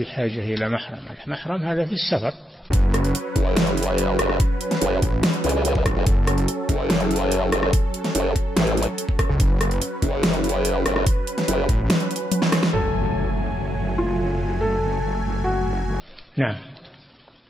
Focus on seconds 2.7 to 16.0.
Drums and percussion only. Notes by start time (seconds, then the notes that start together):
2.73 kick, closed hi-hat
2.94 cross-stick, closed hi-hat
3.04 closed hi-hat
3.15 closed hi-hat
3.36 kick, closed hi-hat
3.57 snare, closed hi-hat
3.67 closed hi-hat
3.77 closed hi-hat
3.83 closed hi-hat
3.98 closed hi-hat
4.19 cross-stick, closed hi-hat
4.29 cross-stick
4.40 kick, closed hi-hat
4.61 closed hi-hat
4.71 snare, closed hi-hat
4.82 closed hi-hat
5.02 kick, closed hi-hat
5.23 snare, closed hi-hat
5.34 closed hi-hat
5.44 closed hi-hat
5.49 closed hi-hat
5.65 closed hi-hat
5.75 kick
5.86 kick, cross-stick, closed hi-hat
6.07 kick, closed hi-hat
6.27 cross-stick, closed hi-hat
6.38 closed hi-hat
6.48 closed hi-hat
6.69 kick, closed hi-hat
6.90 snare, closed hi-hat
7.00 closed hi-hat
7.11 closed hi-hat
7.16 closed hi-hat
7.32 closed hi-hat
7.52 cross-stick, closed hi-hat
7.63 cross-stick
7.73 kick, closed hi-hat
7.94 closed hi-hat
8.04 snare, closed hi-hat
8.15 closed hi-hat
8.36 kick, closed hi-hat
8.57 snare, closed hi-hat
8.67 closed hi-hat
8.77 closed hi-hat
8.83 closed hi-hat
8.98 closed hi-hat
9.09 kick
9.19 kick, cross-stick, closed hi-hat
9.40 kick, closed hi-hat
9.61 cross-stick, closed hi-hat
9.71 closed hi-hat
9.82 closed hi-hat
10.02 kick, closed hi-hat
10.23 snare, closed hi-hat
10.34 closed hi-hat
10.44 closed hi-hat
10.49 closed hi-hat
10.65 closed hi-hat
10.86 cross-stick, closed hi-hat
10.96 cross-stick
11.06 kick, closed hi-hat
11.27 closed hi-hat
11.38 snare, closed hi-hat
11.48 closed hi-hat
11.69 kick, closed hi-hat
11.90 snare, closed hi-hat
12.00 closed hi-hat
12.11 closed hi-hat
12.16 closed hi-hat
12.32 closed hi-hat, high tom
12.42 snare
12.52 cross-stick, snare, closed hi-hat
12.63 snare